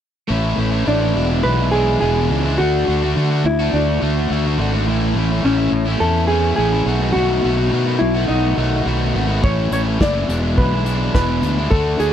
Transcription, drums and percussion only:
0, 0, Header, 1, 2, 480
1, 0, Start_track
1, 0, Key_signature, 3, "major"
1, 0, Tempo, 570342
1, 260, Time_signature, 4, 2, 24, 8
1, 10203, End_track
2, 0, Start_track
2, 0, Title_t, "Drums"
2, 7942, Note_on_c, 9, 36, 101
2, 8027, Note_off_c, 9, 36, 0
2, 8183, Note_on_c, 9, 42, 70
2, 8267, Note_off_c, 9, 42, 0
2, 8422, Note_on_c, 9, 36, 97
2, 8423, Note_on_c, 9, 38, 95
2, 8506, Note_off_c, 9, 36, 0
2, 8507, Note_off_c, 9, 38, 0
2, 8665, Note_on_c, 9, 42, 73
2, 8749, Note_off_c, 9, 42, 0
2, 8903, Note_on_c, 9, 36, 97
2, 8987, Note_off_c, 9, 36, 0
2, 9141, Note_on_c, 9, 42, 76
2, 9225, Note_off_c, 9, 42, 0
2, 9379, Note_on_c, 9, 38, 96
2, 9381, Note_on_c, 9, 36, 95
2, 9463, Note_off_c, 9, 38, 0
2, 9465, Note_off_c, 9, 36, 0
2, 9620, Note_on_c, 9, 42, 81
2, 9704, Note_off_c, 9, 42, 0
2, 9860, Note_on_c, 9, 36, 98
2, 9944, Note_off_c, 9, 36, 0
2, 10098, Note_on_c, 9, 42, 78
2, 10182, Note_off_c, 9, 42, 0
2, 10203, End_track
0, 0, End_of_file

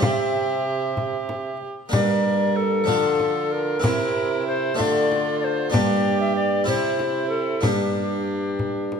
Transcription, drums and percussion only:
0, 0, Header, 1, 2, 480
1, 0, Start_track
1, 0, Tempo, 636943
1, 2, Time_signature, 6, 3, 24, 8
1, 6776, End_track
2, 0, Start_track
2, 0, Title_t, "Frame drum"
2, 18, Note_on_c, 9, 64, 76
2, 93, Note_off_c, 9, 64, 0
2, 732, Note_on_c, 9, 64, 45
2, 807, Note_off_c, 9, 64, 0
2, 973, Note_on_c, 9, 64, 44
2, 1048, Note_off_c, 9, 64, 0
2, 1454, Note_on_c, 9, 64, 77
2, 1529, Note_off_c, 9, 64, 0
2, 2169, Note_on_c, 9, 64, 47
2, 2245, Note_off_c, 9, 64, 0
2, 2410, Note_on_c, 9, 64, 48
2, 2485, Note_off_c, 9, 64, 0
2, 2891, Note_on_c, 9, 64, 74
2, 2966, Note_off_c, 9, 64, 0
2, 3618, Note_on_c, 9, 64, 46
2, 3693, Note_off_c, 9, 64, 0
2, 3856, Note_on_c, 9, 64, 46
2, 3931, Note_off_c, 9, 64, 0
2, 4324, Note_on_c, 9, 64, 76
2, 4399, Note_off_c, 9, 64, 0
2, 5032, Note_on_c, 9, 64, 45
2, 5108, Note_off_c, 9, 64, 0
2, 5270, Note_on_c, 9, 64, 47
2, 5346, Note_off_c, 9, 64, 0
2, 5751, Note_on_c, 9, 64, 71
2, 5826, Note_off_c, 9, 64, 0
2, 6475, Note_on_c, 9, 64, 48
2, 6551, Note_off_c, 9, 64, 0
2, 6722, Note_on_c, 9, 64, 40
2, 6776, Note_off_c, 9, 64, 0
2, 6776, End_track
0, 0, End_of_file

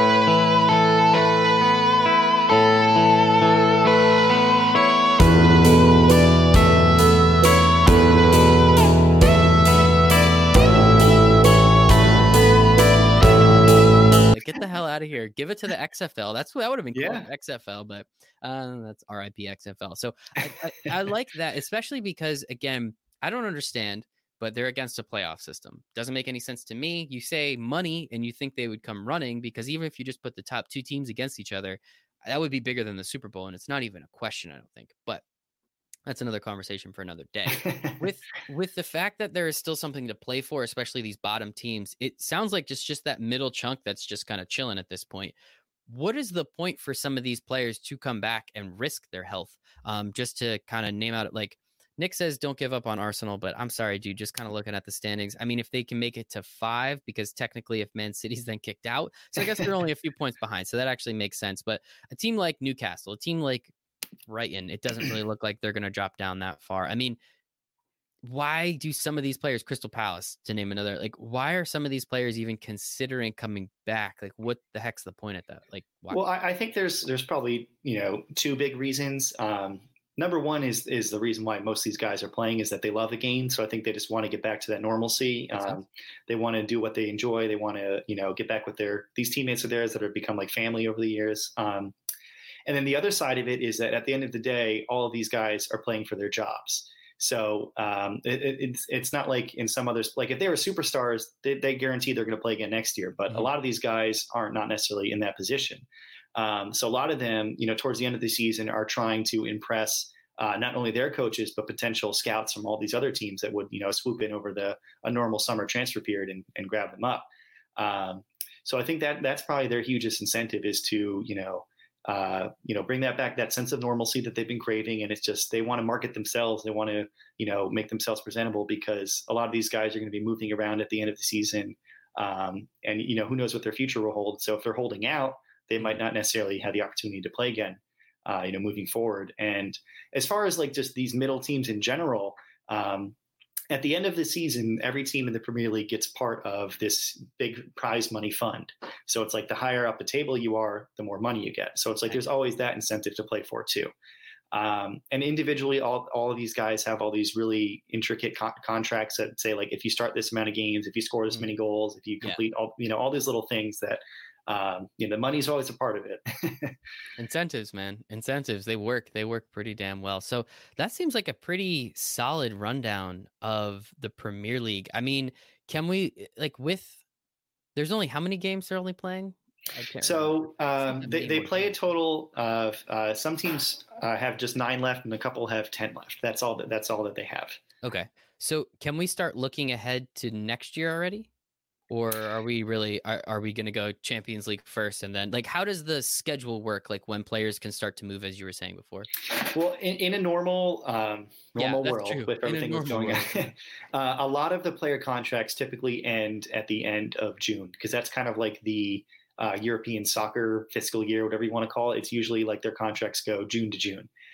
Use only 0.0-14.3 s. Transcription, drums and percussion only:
0, 0, Header, 1, 2, 480
1, 0, Start_track
1, 0, Tempo, 892857
1, 1348, Time_signature, 6, 3, 24, 8
1, 7708, End_track
2, 0, Start_track
2, 0, Title_t, "Drums"
2, 2795, Note_on_c, 9, 42, 59
2, 2796, Note_on_c, 9, 36, 83
2, 2849, Note_off_c, 9, 42, 0
2, 2850, Note_off_c, 9, 36, 0
2, 3036, Note_on_c, 9, 42, 42
2, 3089, Note_off_c, 9, 42, 0
2, 3277, Note_on_c, 9, 42, 46
2, 3331, Note_off_c, 9, 42, 0
2, 3517, Note_on_c, 9, 36, 62
2, 3517, Note_on_c, 9, 42, 58
2, 3570, Note_off_c, 9, 42, 0
2, 3571, Note_off_c, 9, 36, 0
2, 3756, Note_on_c, 9, 42, 43
2, 3809, Note_off_c, 9, 42, 0
2, 3997, Note_on_c, 9, 42, 48
2, 4051, Note_off_c, 9, 42, 0
2, 4233, Note_on_c, 9, 42, 65
2, 4236, Note_on_c, 9, 36, 72
2, 4287, Note_off_c, 9, 42, 0
2, 4289, Note_off_c, 9, 36, 0
2, 4476, Note_on_c, 9, 42, 42
2, 4530, Note_off_c, 9, 42, 0
2, 4714, Note_on_c, 9, 42, 44
2, 4767, Note_off_c, 9, 42, 0
2, 4953, Note_on_c, 9, 42, 61
2, 4955, Note_on_c, 9, 36, 57
2, 5007, Note_off_c, 9, 42, 0
2, 5008, Note_off_c, 9, 36, 0
2, 5190, Note_on_c, 9, 42, 44
2, 5244, Note_off_c, 9, 42, 0
2, 5429, Note_on_c, 9, 42, 52
2, 5483, Note_off_c, 9, 42, 0
2, 5668, Note_on_c, 9, 42, 65
2, 5672, Note_on_c, 9, 36, 81
2, 5722, Note_off_c, 9, 42, 0
2, 5726, Note_off_c, 9, 36, 0
2, 5912, Note_on_c, 9, 42, 45
2, 5965, Note_off_c, 9, 42, 0
2, 6151, Note_on_c, 9, 42, 42
2, 6204, Note_off_c, 9, 42, 0
2, 6393, Note_on_c, 9, 36, 64
2, 6393, Note_on_c, 9, 42, 61
2, 6447, Note_off_c, 9, 36, 0
2, 6447, Note_off_c, 9, 42, 0
2, 6633, Note_on_c, 9, 42, 43
2, 6686, Note_off_c, 9, 42, 0
2, 6871, Note_on_c, 9, 42, 48
2, 6925, Note_off_c, 9, 42, 0
2, 7111, Note_on_c, 9, 36, 78
2, 7112, Note_on_c, 9, 42, 58
2, 7165, Note_off_c, 9, 36, 0
2, 7166, Note_off_c, 9, 42, 0
2, 7354, Note_on_c, 9, 42, 46
2, 7408, Note_off_c, 9, 42, 0
2, 7592, Note_on_c, 9, 42, 46
2, 7645, Note_off_c, 9, 42, 0
2, 7708, End_track
0, 0, End_of_file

